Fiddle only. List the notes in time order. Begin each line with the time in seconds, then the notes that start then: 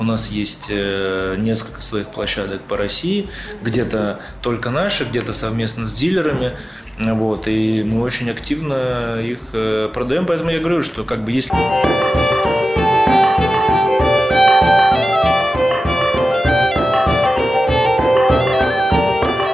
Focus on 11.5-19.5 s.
11.55 A#4
11.70 C5
11.84 D5
12.16 D5
12.45 A#4
12.78 A4
13.10 G4
13.41 A4
13.49 A4
13.62 A4
13.72 G4
13.88 C5
14.02 D5
14.32 G5
14.64 G5
14.95 E5
15.02 F5
15.15 E5
15.26 D5
15.57 C5
15.88 D5
16.17 C5
16.34 F5
16.49 G5
16.71 F5
16.78 E5
17.09 D5
17.25 C5
17.39 A#4
17.69 A4
17.86 A#4
17.99 C5
18.32 E5
18.40 F5
18.53 E5
18.62 G5
18.94 A#4
19.25 D5
19.46 E5